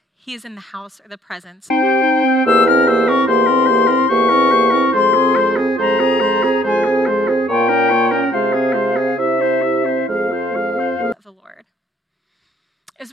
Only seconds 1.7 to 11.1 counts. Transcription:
Already playing: french horn C4, clarinet D#4, oboe C5, flute G5
1.82 clarinet G4
2.02 clarinet D#4
2.24 clarinet C4
2.46 bassoon E2, french horn A#3, clarinet G4, oboe C5, flute E6
2.66 french horn C4, clarinet E4, oboe A#4, flute F6
2.87 french horn A#3, clarinet G4, oboe C5, flute E6
3.08 french horn C4, clarinet E4, oboe A#4, flute C#6
3.27 bassoon E2, french horn A#3, clarinet G4, oboe C5, flute C6
3.46 french horn C4, clarinet E4, oboe A#4
3.66 clarinet G4, oboe C5
3.70 french horn A#3
3.87 french horn C4, clarinet E4, oboe A#4
4.08 bassoon E2, french horn A#3, clarinet G4, oboe C5, flute C#6
4.29 french horn C4, clarinet E4, oboe A#4
4.51 french horn A#3, clarinet G4, oboe C5
4.70 french horn C4, clarinet E4, oboe A#4
4.92 bassoon F2, french horn G#3, clarinet F4, oboe C5, flute C6
5.13 french horn C4, clarinet G#4, oboe G#4
5.34 french horn G#3, clarinet F4, oboe C5
5.56 french horn C4, clarinet G#4, oboe G#4
5.76 bassoon F2, french horn G#3, clarinet F4, oboe C5, flute A#5
6.00 french horn C4, clarinet G#4, oboe G#4
6.21 french horn G#3, clarinet F4, oboe C5
6.43 french horn C4, oboe G#4, clarinet G#4
6.63 bassoon F2, french horn G#3, clarinet F4, oboe C5, flute G#5
6.84 french horn C4, oboe G#4, clarinet G#4
7.06 french horn G#3, clarinet F4, oboe C5
7.28 french horn C4, oboe G#4, clarinet G#4
7.48 bassoon A#2, french horn A#3, clarinet F4, oboe C#5, flute G5
7.68 french horn C#4, clarinet C#4, oboe A#4
7.90 french horn A#3, clarinet F4, oboe C#5
8.11 french horn C#4, clarinet C#4, oboe A#4
8.32 bassoon C3, french horn G#3, clarinet F4, oboe C5, flute F5
8.53 french horn C4, oboe G#4, clarinet G#4
8.73 french horn G#3, clarinet F4, oboe C5
8.96 french horn C4, oboe G#4, clarinet G#4
9.18 bassoon C3, french horn E4, clarinet G4, oboe E5, flute E5
9.41 french horn C4, clarinet E4, oboe C5
9.62 french horn E4, clarinet G4, oboe E5
9.85 french horn C4, clarinet E4, oboe C5
10.08 bassoon F2, french horn G#3, clarinet G#4, oboe F5, flute F5
10.31 french horn C4, clarinet F4, oboe C5
10.54 french horn G#3, clarinet G#4, oboe F5
10.77 french horn C4, clarinet F4, oboe C5
11.00 bassoon F2, french horn A#3, clarinet G#4, oboe F5

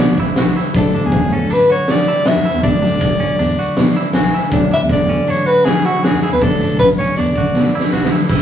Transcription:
Already playing: tine electric piano D3 F#3 A3 D4, clean electric guitar F#4, soprano saxophone D5
0.00 fingered electric bass B2
0.17 clean electric guitar E4, kick, closed hi-hat
0.36 fingered electric bass B1, clean electric guitar F#4, snare, closed hi-hat
0.56 clean electric guitar E4, closed hi-hat
0.73 fingered electric bass B1, tine electric piano D3 F#3 A3 D4, clean electric guitar D4, soprano saxophone A4, kick, closed hi-hat
0.93 fingered electric bass A1, clean electric guitar D4, closed hi-hat
1.04 fingered electric bass E2, soprano saxophone G#4
1.12 kick, closed hi-hat
1.31 clean electric guitar C#4, soprano saxophone A4, closed hi-hat
1.50 fingered electric bass A1, clean electric guitar D4, soprano saxophone B4, closed hi-hat
1.69 clean electric guitar F#4, soprano saxophone C#5, closed hi-hat
1.88 soprano saxophone D5, snare, closed hi-hat
2.07 clean electric guitar E4, closed hi-hat
2.26 clean electric guitar F#4, soprano saxophone E5, snare, closed hi-hat
2.36 fingered electric bass F#2
2.45 clean electric guitar E4, closed hi-hat
2.54 fingered electric bass E2
2.62 fingered electric bass E2, tine electric piano D3 F#3 A3 D4, clean electric guitar D4, soprano saxophone D5, kick, closed hi-hat
2.82 fingered electric bass F#2, clean electric guitar D4, snare, closed hi-hat
2.92 fingered electric bass B1
3.01 kick, closed hi-hat
3.20 clean electric guitar C#4, closed hi-hat
3.39 fingered electric bass E2, clean electric guitar D4, closed hi-hat
3.58 clean electric guitar F#4, closed hi-hat
3.77 fingered electric bass B2, snare, closed hi-hat
3.96 clean electric guitar E4, closed hi-hat
4.13 fingered electric bass B1, clean electric guitar F#4, tine electric piano G#5, snare, closed hi-hat
4.33 clean electric guitar E4, closed hi-hat
4.50 fingered electric bass B1, tine electric piano D3 F#3 A3 D4, clean electric guitar D4, kick, closed hi-hat
4.71 fingered electric bass A1, clean electric guitar D4, soprano saxophone E5, closed hi-hat
4.82 fingered electric bass E2
4.89 soprano saxophone D5, kick, snare, closed hi-hat
5.08 clean electric guitar C#4, closed hi-hat
5.27 fingered electric bass A1, clean electric guitar D4, soprano saxophone C#5, closed hi-hat
5.46 clean electric guitar F#4, soprano saxophone B4, closed hi-hat
5.65 soprano saxophone G#4, snare, closed hi-hat
5.85 clean electric guitar E4, soprano saxophone F#4, closed hi-hat
6.03 clean electric guitar F#4, soprano saxophone G#4, snare, closed hi-hat
6.13 fingered electric bass F#2
6.22 clean electric guitar E4, soprano saxophone G#4, closed hi-hat
6.32 fingered electric bass E2, soprano saxophone B4
6.41 fingered electric bass E2, tine electric piano D3 F#3 A3 D4, clean electric guitar D4, soprano saxophone A4, kick, closed hi-hat
6.60 fingered electric bass F#2, clean electric guitar D4, closed hi-hat
6.70 fingered electric bass B1
6.79 soprano saxophone B4, kick, closed hi-hat
6.98 clean electric guitar C#4, soprano saxophone C#5, closed hi-hat
7.16 fingered electric bass E2, clean electric guitar D4, soprano saxophone D5, closed hi-hat
7.35 clean electric guitar F#4, kick, closed hi-hat
7.54 fingered electric bass B2, snare
7.75 clean electric guitar E4
7.80 snare
7.92 fingered electric bass B1, clean electric guitar F#4, snare
8.05 snare
8.12 clean electric guitar E4
8.29 fingered electric bass B1, clean electric guitar E4, kick, crash

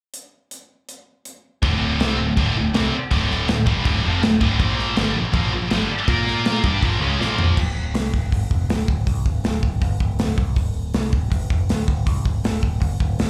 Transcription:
0.14 closed hi-hat
0.51 closed hi-hat
0.89 closed hi-hat
1.25 closed hi-hat
1.62 picked electric bass D1, distorted electric guitar D2 A2 D3, kick, crash
1.99 picked electric bass C2, distorted electric guitar C3 G3 C4, snare, crash
2.18 picked electric bass D1, distorted electric guitar D2 A2
2.37 picked electric bass D1, distorted electric guitar D2 A2 D3, kick, crash
2.55 picked electric bass D1, distorted electric guitar D2 A2
2.74 picked electric bass C2, distorted electric guitar C3 G3 C4, snare, crash
3.11 picked electric bass D1, distorted electric guitar D2 A2 D3, kick, crash
3.31 snare
3.48 picked electric bass D1, distorted electric guitar D2 A2, snare, crash
3.66 picked electric bass G1, distorted electric guitar G2 D3 G3, kick
3.85 picked electric bass D1, distorted electric guitar D2 A2 D3, kick, crash
4.04 picked electric bass F1, distorted electric guitar F2 C3 F3
4.22 picked electric bass D1, distorted electric guitar D2 A2, snare, crash
4.41 picked electric bass D1, distorted electric guitar D2 A2 D3, kick
4.59 picked electric bass A#1, distorted electric guitar A#2 F3 A#3, kick, crash
4.79 snare
4.96 picked electric bass G1, distorted electric guitar G2 D3 G3, snare, crash
5.15 picked electric bass A#1, distorted electric guitar A#2 F3
5.33 picked electric bass A#1, distorted electric guitar A#2 F3 A#3, kick, crash
5.52 picked electric bass A#1, distorted electric guitar A#2 F3
5.71 picked electric bass G1, distorted electric guitar G2 D3 G3, snare, crash
6.08 picked electric bass A#2, distorted electric guitar A#3 F4 A#4, kick, crash
6.27 snare
6.45 snare, crash
6.63 picked electric bass G2, distorted electric guitar G3 D4 G4, kick
6.82 picked electric bass A#1, distorted electric guitar A#2 F3 A#3, kick, crash
7.01 picked electric bass C#2, distorted electric guitar C#3 G#3 C#4
7.19 picked electric bass A#1, distorted electric guitar A#2 F3 A#3, snare
7.39 floor tom
7.57 picked electric bass D1, kick, crash
7.94 picked electric bass C2, snare, open hi-hat
8.14 picked electric bass D1, kick, snare
8.32 picked electric bass G1, kick, open hi-hat
8.51 picked electric bass F1, kick
8.69 picked electric bass D1, snare, open hi-hat
8.88 picked electric bass D1, kick
9.07 picked electric bass C2, kick, open hi-hat
9.26 picked electric bass D1, kick
9.44 picked electric bass D1, snare, open hi-hat
9.63 picked electric bass D1, kick
9.82 picked electric bass G1, kick, open hi-hat
10.00 picked electric bass D1, kick
10.19 picked electric bass D1, snare, open hi-hat
10.38 picked electric bass C2, kick
10.56 picked electric bass D1, kick, open hi-hat
10.94 picked electric bass C2, snare, open hi-hat
11.13 picked electric bass D1, kick
11.31 picked electric bass G1, kick, open hi-hat
11.50 picked electric bass F1, kick
11.69 picked electric bass D1, snare, open hi-hat
11.88 picked electric bass D1, kick
12.06 picked electric bass C2, kick, open hi-hat
12.25 picked electric bass D1, kick
12.44 picked electric bass D1, snare, open hi-hat
12.63 picked electric bass D1, kick
12.82 picked electric bass G1, kick, open hi-hat
13.00 picked electric bass D1, kick
13.19 picked electric bass D1, snare, open hi-hat

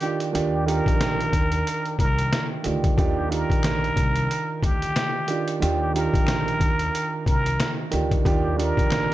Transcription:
Already playing: upright piano F4 G4, muted trumpet G4
0.00 upright piano D#3 D4 F4 G4, closed hi-hat
0.20 closed hi-hat
0.33 upright bass D#2, upright piano D#3 D4 F4 G4, closed hi-hat
0.54 muted trumpet G4
0.66 upright piano D#3 D4 F4 G4, muted trumpet A#4, closed hi-hat
0.86 upright bass A#1, kick, closed hi-hat
1.01 snare, closed hi-hat
1.20 closed hi-hat
1.33 upright bass D#2, kick, closed hi-hat
1.52 closed hi-hat
1.67 closed hi-hat
1.86 closed hi-hat
1.99 upright bass C2, muted trumpet A#4, kick, closed hi-hat
2.18 closed hi-hat
2.33 snare, closed hi-hat
2.64 upright bass D2, upright piano D#3 D4 F4 G4, closed hi-hat
2.84 kick, closed hi-hat
2.97 upright bass D#2, upright piano D#3 D4 F4 G4, kick, closed hi-hat
3.17 muted trumpet G4
3.29 upright piano D#3 D4 F4 G4, muted trumpet A#4, closed hi-hat
3.50 upright bass A#1, kick, closed hi-hat
3.63 finger snap, snare, closed hi-hat
3.84 closed hi-hat
3.97 upright bass C2, kick, closed hi-hat
4.16 closed hi-hat
4.31 closed hi-hat
4.63 upright bass D2, muted trumpet G4, kick, closed hi-hat
4.82 closed hi-hat
4.96 finger snap, snare, closed hi-hat
5.28 upright piano D#3 D4 F4 G4, closed hi-hat
5.48 closed hi-hat
5.60 upright bass D#2, upright piano D#3 D4 F4 G4, closed hi-hat
5.80 muted trumpet G4
5.94 upright piano D#3 D4 F4 G4, muted trumpet A#4, closed hi-hat
6.14 upright bass A#1, kick, closed hi-hat
6.27 finger snap, snare, closed hi-hat
6.48 closed hi-hat
6.60 upright bass D#2, kick, closed hi-hat
6.79 closed hi-hat
6.95 closed hi-hat
7.26 upright bass C2, muted trumpet A#4, kick, closed hi-hat
7.46 closed hi-hat
7.60 finger snap, snare, closed hi-hat
7.91 upright bass D2, upright piano D#3 D4 F4 G4, closed hi-hat
8.11 kick, closed hi-hat
8.25 upright bass D#2, upright piano D#3 D4 F4 G4, kick, closed hi-hat
8.43 muted trumpet G4
8.56 upright piano D#3 D4 F4 G4, muted trumpet A#4, closed hi-hat
8.77 upright bass A#1, kick, closed hi-hat
8.90 finger snap, snare, closed hi-hat

